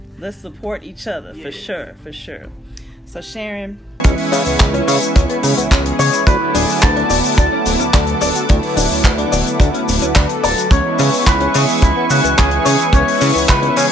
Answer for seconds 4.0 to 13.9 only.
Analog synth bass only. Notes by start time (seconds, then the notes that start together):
4.04 C#2
4.32 C#3
4.46 C#2
4.60 C#2
4.88 C#3
5.16 C#2
5.43 C#3
5.57 C#2
5.71 C#2
5.99 C#3
6.27 D2
6.54 D1
6.83 D2
7.10 D1
7.38 D2
7.66 D1
7.80 D2
7.94 D2
8.21 D1
8.50 D2
8.77 D1
8.91 D2
9.04 D2
9.33 D1
9.60 D2
9.88 D1
10.02 D2
10.16 D2
10.44 D1
10.71 C#2
10.99 C#3
11.26 C#2
11.55 C#3
11.82 C#2
12.10 C#3
12.24 C#2
12.39 C#2
12.66 C#3
12.93 C#2
13.21 C#3
13.35 C#2
13.49 C#2
13.77 C#3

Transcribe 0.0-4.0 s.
Let's support each other for sure, for sure. So Sharon,